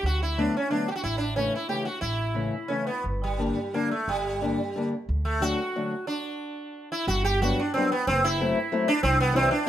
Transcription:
0.03 0.47 D2 medium
0.03 0.22 F#4 medium
0.23 0.39 E4 medium
0.38 0.55 D3 medium
0.38 0.55 F#3 soft
0.38 0.55 A3 soft
0.38 0.55 B3 soft
0.38 0.56 D4 medium
0.57 0.70 C#4 medium
0.70 0.87 D3 soft
0.70 0.88 F#3 soft
0.70 0.88 A3 soft
0.70 0.88 B3 soft
0.70 0.88 D4 medium
0.88 0.91 F#4 medium
0.88 0.95 G4 medium
0.96 1.03 F#4 medium
1.04 1.47 A1 medium
1.04 1.15 E4 medium
1.17 1.36 D4 medium
1.17 1.21 E4 soft
1.36 1.53 C#3 soft
1.36 1.54 E3 soft
1.36 1.54 A3 soft
1.36 1.54 C#4 medium
1.55 1.69 E4 medium
1.68 1.86 C#3 soft
1.68 1.86 E3 soft
1.68 1.87 A3 soft
1.68 1.87 C#4 medium
1.68 1.85 G4 medium
1.85 2.01 F#4 medium
2.01 2.47 A1 medium
2.01 2.72 E4 medium
2.34 2.53 C#3 medium
2.34 2.54 E3 soft
2.34 2.54 A3 soft
2.34 2.54 C#4 soft
2.68 2.88 C#3 soft
2.68 2.89 E3 soft
2.68 2.88 A3 soft
2.68 2.86 C#4 medium
2.68 2.89 C#4 soft
2.87 3.03 B3 medium
3.04 3.49 G1 medium
3.24 3.76 G3 medium
3.38 3.57 D3 soft
3.38 3.57 G3 soft
3.38 3.57 A#3 soft
3.38 3.57 D4 soft
3.73 3.91 D3 soft
3.73 3.92 G3 soft
3.73 3.91 A#3 soft
3.73 3.91 A#3 medium
3.73 3.92 D4 medium
3.91 4.08 A3 medium
4.08 4.52 G1 medium
4.08 4.89 G3 medium
4.41 4.59 D3 soft
4.41 4.59 G3 soft
4.41 4.60 A#3 soft
4.41 4.59 D4 medium
4.76 4.93 D3 soft
4.76 4.93 G3 soft
4.76 4.93 A#3 soft
4.76 4.94 D4 medium
5.09 5.52 D2 medium
5.25 5.42 A3 medium
5.40 5.58 D3 medium
5.40 5.59 F#3 medium
5.40 5.59 A3 soft
5.40 5.59 D4 medium
5.40 6.07 F#4 loud
5.76 5.93 D3 medium
5.76 5.93 F#3 soft
5.76 5.93 A3 medium
5.76 5.93 D4 soft
6.07 6.88 D4 medium
6.92 7.07 E4 medium
7.07 7.51 G1 medium
7.07 7.24 F#4 loud
7.25 7.42 G4 medium
7.42 7.59 F#3 medium
7.42 7.59 G3 soft
7.42 7.60 B3 medium
7.42 7.60 D4 medium
7.42 7.60 F#4 medium
7.59 7.73 D4 medium
7.74 7.92 F#3 medium
7.74 7.92 G3 medium
7.74 7.93 B3 soft
7.74 7.90 C4 medium
7.74 7.92 D4 medium
7.92 8.07 B3 medium
8.07 8.49 F#1 medium
8.07 8.25 C4 loud
8.24 8.85 E4 loud
8.40 8.57 F#3 medium
8.40 8.57 A3 medium
8.40 8.57 C4 medium
8.40 8.57 E4 medium
8.72 8.89 F#3 medium
8.72 8.88 A3 medium
8.72 8.89 C4 medium
8.72 8.89 E4 medium
8.88 9.03 D4 loud
9.03 9.45 C2 loud
9.03 9.20 C4 loud
9.20 9.35 B3 loud
9.33 9.51 E3 medium
9.33 9.51 G3 medium
9.33 9.52 C4 medium
9.33 9.50 C4 loud
9.33 9.52 E4 medium
9.51 9.68 D4 medium

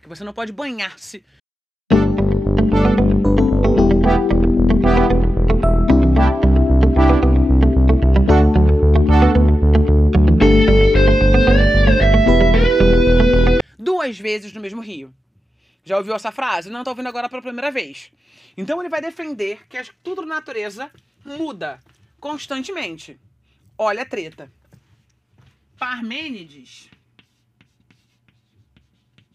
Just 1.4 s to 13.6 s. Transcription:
1.91 2.11 G1 medium
1.91 3.73 G3 medium
1.91 3.74 A3 medium
1.91 2.01 A3 medium
1.91 2.03 D4 medium
1.91 3.22 D4 medium
1.91 3.22 G4 medium
1.91 2.03 A4 loud
2.18 2.37 G1 medium
2.18 2.28 G3 medium
2.32 muted clean electric guitar stroke soft
2.45 2.64 G1 medium
2.58 2.67 A3 medium
2.71 2.91 G1 loud
2.71 2.94 D4 medium
2.71 2.94 A4 loud
2.71 muted clean electric guitar stroke soft
2.85 2.94 B3 medium
2.98 3.17 G1 medium
2.98 3.07 B3 medium
3.11 muted clean electric guitar stroke soft
3.25 3.44 G1 medium
3.25 3.37 D4 soft
3.25 3.37 B4 medium
3.38 3.47 A3 medium
3.38 3.63 C4 medium
3.38 3.63 A4 medium
3.51 3.70 G1 medium
3.64 3.74 A3 medium
3.64 3.76 B3 soft
3.64 3.77 G4 medium
3.76 4.16 E1 medium
3.76 5.85 G3 medium
3.76 5.86 B3 medium
3.76 5.86 E4 medium
3.76 5.86 G4 medium
3.76 muted clean electric guitar stroke soft
3.91 4.00 G3 medium
4.04 4.13 A3 medium
4.04 4.15 B3 medium
4.04 4.15 E4 medium
4.04 4.15 G4 loud
4.31 4.50 E1 loud
4.31 4.40 G3 medium
4.44 muted clean electric guitar stroke soft
4.57 4.76 E1 medium
4.70 4.80 A3 medium
4.84 5.03 E1 loud
4.84 5.06 B3 medium
4.84 5.06 E4 medium
4.84 5.06 G4 loud
4.84 muted clean electric guitar stroke soft
4.97 5.06 B3 medium
5.10 5.29 E1 loud
5.10 5.20 B3 medium
5.24 muted clean electric guitar stroke soft
5.37 5.56 E1 loud
5.50 5.59 A3 medium
5.63 5.83 E1 loud
5.63 6.13 E5 medium
5.63 muted clean electric guitar stroke soft
5.89 6.28 C2 medium
5.89 5.99 G3 medium
5.89 7.98 C4 medium
5.89 7.98 D4 medium
5.89 7.99 E4 medium
5.89 7.99 G4 medium
6.03 6.12 E3 medium
6.16 6.26 A3 medium
6.16 6.28 D4 medium
6.16 6.28 E4 medium
6.16 6.28 G4 loud
6.43 6.62 C2 medium
6.43 6.52 G3 medium
6.56 muted clean electric guitar stroke soft
6.70 6.89 C2 loud
6.83 6.92 A3 medium
6.96 7.15 C2 medium
6.96 7.19 D4 medium
6.96 7.19 E4 medium
6.96 7.19 G4 loud
6.96 muted clean electric guitar stroke soft
7.10 7.19 B3 medium
7.23 7.42 C2 medium
7.23 7.32 B3 medium
7.36 muted clean electric guitar stroke soft
7.49 7.68 C2 medium
7.63 7.72 A3 medium
7.76 7.95 C2 medium
7.89 7.98 A3 medium
8.02 8.21 C2 loud
8.02 muted clean electric guitar stroke soft
8.16 8.25 G3 medium
8.28 8.48 D2 loud
8.28 10.37 A3 medium
8.28 8.38 A3 medium
8.28 10.37 D4 medium
8.28 8.40 D4 medium
8.28 8.40 F#4 medium
8.28 10.38 F#4 medium
8.28 8.40 A4 medium
8.28 10.38 A4 medium
8.55 8.75 D2 loud
8.55 8.65 F#3 medium
8.69 muted clean electric guitar stroke soft
8.82 9.01 D2 loud
8.96 9.05 A3 medium
9.09 9.28 D2 loud
9.09 9.31 D4 medium
9.09 9.31 F#4 medium
9.09 9.31 A4 loud
9.09 muted clean electric guitar stroke soft
9.22 9.31 B3 medium
9.35 9.54 D2 loud
9.35 9.44 B3 medium
9.49 muted clean electric guitar stroke soft
9.62 9.81 D2 loud
9.75 9.84 A3 medium
9.88 10.07 D2 medium
9.88 muted clean electric guitar stroke soft
10.15 10.34 D2 medium
10.15 10.24 F#3 medium
10.28 10.37 E3 medium
10.40 10.60 G1 medium
10.40 12.23 A3 medium
10.40 10.51 A3 medium
10.40 12.23 D4 medium
10.40 12.24 G4 medium
10.40 10.95 A4 medium
10.40 12.24 A4 medium
10.68 10.87 G1 loud
10.68 10.77 G3 medium
10.81 muted clean electric guitar stroke soft
10.94 11.14 G1 loud
10.94 11.50 C5 medium
11.08 11.17 A3 medium
11.21 11.40 G1 medium
11.21 muted clean electric guitar stroke soft
11.34 11.43 B3 medium
11.47 11.67 G1 loud
11.47 11.56 B3 medium
11.47 12.01 D5 medium
11.61 muted clean electric guitar stroke soft
11.74 11.93 G1 medium
11.87 11.96 A3 medium
12.01 12.20 G1 medium
12.01 12.56 E5 loud
12.14 12.23 A3 medium
12.26 12.66 E1 loud
12.26 13.61 B3 medium
12.26 13.61 E4 medium
12.26 13.61 G4 medium
12.26 13.61 B4 medium
12.26 muted clean electric guitar stroke soft
12.41 12.50 G3 medium
12.54 12.63 A3 medium
12.54 13.61 B4 medium
12.80 12.99 E1 loud
12.80 12.89 G3 medium
12.93 muted clean electric guitar stroke soft
13.07 13.26 E1 medium
13.20 13.29 A3 medium
13.33 13.52 E1 medium
13.33 muted clean electric guitar stroke soft
13.47 13.56 B3 medium

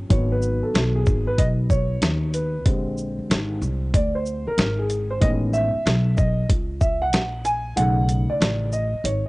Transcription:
0.09 0.61 G#1 loud
0.09 2.61 D#3 medium
0.09 2.62 F#3 medium
0.09 2.62 B3 medium
0.09 0.32 C#5 medium
0.09 kick loud
0.09 closed hi-hat medium
0.32 0.65 B4 medium
0.42 shaker soft
0.63 0.93 A4 medium
0.63 muted upright bass stroke soft
0.74 1.05 B1 medium
0.74 snare loud
0.74 closed hi-hat medium
0.95 1.28 G#4 medium
1.06 1.37 G#1 medium
1.06 kick medium
1.06 shaker soft
1.27 1.39 B4 medium
1.38 1.99 B1 medium
1.38 1.45 D#5 loud
1.38 kick medium
1.38 closed hi-hat medium
1.70 2.30 C#5 loud
1.70 kick medium
1.70 shaker soft
2.02 2.66 D#2 medium
2.02 snare loud
2.02 closed hi-hat medium
2.34 2.64 B4 medium
2.34 closed hi-hat medium
2.34 shaker soft
2.65 3.16 A#1 loud
2.65 5.17 D3 medium
2.65 5.17 G#3 medium
2.65 5.18 C4 medium
2.65 5.17 G4 medium
2.65 kick loud
2.65 closed hi-hat medium
2.98 shaker soft
3.19 muted upright bass stroke soft
3.30 3.60 G#1 medium
3.30 snare loud
3.30 closed hi-hat medium
3.62 3.92 C2 medium
3.62 shaker medium
3.94 4.44 D2 medium
3.94 4.14 D5 medium
3.94 kick loud
3.94 closed hi-hat medium
4.15 4.45 C5 medium
4.26 shaker medium
4.47 4.80 A#4 medium
4.47 muted upright bass stroke medium
4.58 5.18 G#1 medium
4.58 snare loud
4.58 closed hi-hat medium
4.79 5.12 G#4 medium
4.90 closed hi-hat soft
4.90 shaker soft
5.10 5.21 C5 medium
5.20 5.72 A1 loud
5.20 5.67 D#3 medium
5.20 5.67 G#3 medium
5.20 5.68 B3 medium
5.20 5.68 C#4 medium
5.20 5.29 D#5 loud
5.20 kick loud
5.20 closed hi-hat medium
5.53 6.19 E5 loud
5.53 shaker soft
5.74 muted upright bass stroke soft
5.86 6.46 B1 loud
5.86 snare loud
5.86 closed hi-hat medium
6.17 6.47 D#5 medium
6.17 kick medium
6.17 shaker soft
6.49 7.13 C#2 medium
6.49 kick loud
6.49 closed hi-hat medium
6.81 7.02 E5 medium
6.81 kick medium
6.81 shaker medium
7.02 7.46 F#5 loud
7.13 7.74 A#1 loud
7.13 snare loud
7.13 closed hi-hat medium
7.45 7.78 G#5 loud
7.45 closed hi-hat soft
7.45 shaker medium
7.76 8.27 B1 loud
7.76 8.69 C#3 medium
7.76 8.68 D#3 medium
7.76 8.68 A3 medium
7.76 8.31 F#5 loud
7.76 closed hi-hat medium
8.09 closed hi-hat soft
8.09 shaker soft
8.30 8.70 D5 medium
8.30 muted upright bass stroke soft
8.40 8.91 A1 loud
8.40 snare loud
8.40 closed hi-hat medium
8.72 9.05 D#5 medium
8.72 shaker soft
8.93 muted upright bass stroke soft
9.04 9.29 G#1 medium
9.04 9.26 C#5 medium
9.04 closed hi-hat medium

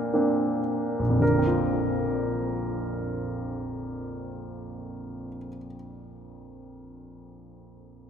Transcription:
0.00 1.18 A#2 medium
0.00 0.14 A#3 soft
0.00 0.14 C4 soft
0.00 0.15 D4 soft
0.00 0.60 A#4 medium
0.14 1.01 A#3 soft
0.14 1.01 C4 soft
0.14 1.01 D4 soft
0.99 5.27 A#1 soft
1.09 5.36 F2 soft
1.19 5.46 D3 soft
1.19 5.50 A#4 soft
1.28 5.56 A#3 soft
1.38 5.65 C4 soft
1.47 5.74 F4 soft

